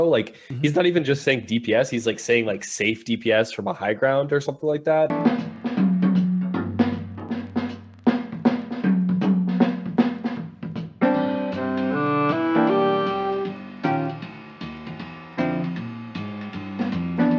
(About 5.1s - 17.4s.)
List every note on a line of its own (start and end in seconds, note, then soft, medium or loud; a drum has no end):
5.10 5.24 F2 medium
5.10 5.23 E3 medium
5.10 5.24 A3 medium
5.10 5.24 D4 medium
5.25 snare medium
5.38 kick medium
5.38 hi-hat pedal medium
5.64 snare medium
5.77 high tom loud
6.02 high tom loud
6.15 kick medium
6.15 hi-hat pedal medium
6.41 high tom soft
6.54 floor tom loud
6.79 snare loud
6.91 kick medium
6.91 hi-hat pedal medium
7.18 floor tom medium
7.30 snare soft
7.56 snare medium
7.68 hi-hat pedal medium
8.07 snare loud
8.32 kick medium
8.45 snare loud
8.45 hi-hat pedal medium
8.71 snare soft
8.84 high tom loud
9.09 kick medium
9.21 hi-hat pedal medium
9.21 high tom loud
9.47 snare soft
9.60 snare loud
9.86 kick medium
9.98 snare loud
9.98 hi-hat pedal medium
10.24 snare medium
10.37 kick medium
10.63 kick medium
10.75 kick medium
10.75 hi-hat pedal medium
11.01 11.50 G3 medium
11.01 11.50 C4 medium
11.01 11.51 D4 medium
11.01 snare soft
11.14 11.38 A2 medium
11.14 kick medium
11.14 crash medium
11.39 muted upright bass stroke soft
11.52 11.90 G2 medium
11.52 11.92 C3 medium
11.52 kick soft
11.52 hi-hat pedal medium
11.52 ride medium
11.56 11.96 C4 medium
11.77 ride medium
11.91 12.28 B1 medium
11.91 12.33 D3 medium
11.91 12.33 D4 medium
11.91 kick soft
12.29 12.54 G1 medium
12.29 12.70 E3 medium
12.29 12.71 E4 medium
12.29 kick soft
12.29 hi-hat pedal medium
12.29 ride medium
12.55 13.04 E3 medium
12.55 13.04 A#3 medium
12.55 13.04 D4 medium
12.55 13.05 G4 medium
12.55 muted upright bass stroke soft
12.55 ride soft
12.67 13.05 E1 medium
12.67 13.45 G3 medium
12.67 13.46 G4 medium
12.67 kick soft
12.67 ride medium
13.06 13.44 F1 medium
13.06 kick soft
13.06 hi-hat pedal soft
13.06 ride medium
13.32 ride soft
13.45 13.83 G1 medium
13.45 kick soft
13.45 ride soft
13.83 14.21 A#1 medium
13.83 14.07 D#3 soft
13.83 14.07 C#4 medium
13.83 14.07 F4 soft
13.83 14.07 G4 medium
13.83 kick soft
13.83 hi-hat pedal medium
13.83 ride medium
14.09 ride soft
14.22 14.60 D2 medium
14.22 kick soft
14.22 ride medium
14.61 14.98 D#2 medium
14.61 kick soft
14.61 hi-hat pedal soft
14.61 ride medium
14.87 kick medium
14.87 ride soft
14.99 15.37 E2 medium
14.99 kick soft
14.99 ride medium
15.37 15.75 F2 medium
15.37 15.61 D3 soft
15.37 15.61 F3 soft
15.37 15.61 C4 medium
15.37 15.61 E4 medium
15.37 kick soft
15.37 hi-hat pedal medium
15.37 ride medium
15.64 ride soft
15.76 16.14 A#2 medium
15.76 kick soft
15.76 ride medium
16.15 16.53 G#2 medium
16.15 kick soft
16.15 hi-hat pedal soft
16.15 ride medium
16.41 ride soft
16.53 16.91 G2 medium
16.53 kick soft
16.53 ride medium
16.79 snare soft
16.79 ride soft
16.92 17.30 F2 medium
16.92 kick soft
16.92 hi-hat pedal medium
16.92 ride medium
17.18 17.38 E3 medium
17.18 17.38 B3 medium
17.18 17.38 D4 medium
17.18 snare soft
17.31 17.38 C2 medium
17.31 kick soft
17.31 ride medium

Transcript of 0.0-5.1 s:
Like mm-hmm. he's not even just saying DPS; he's like saying like safe DPS from a high ground or something like that.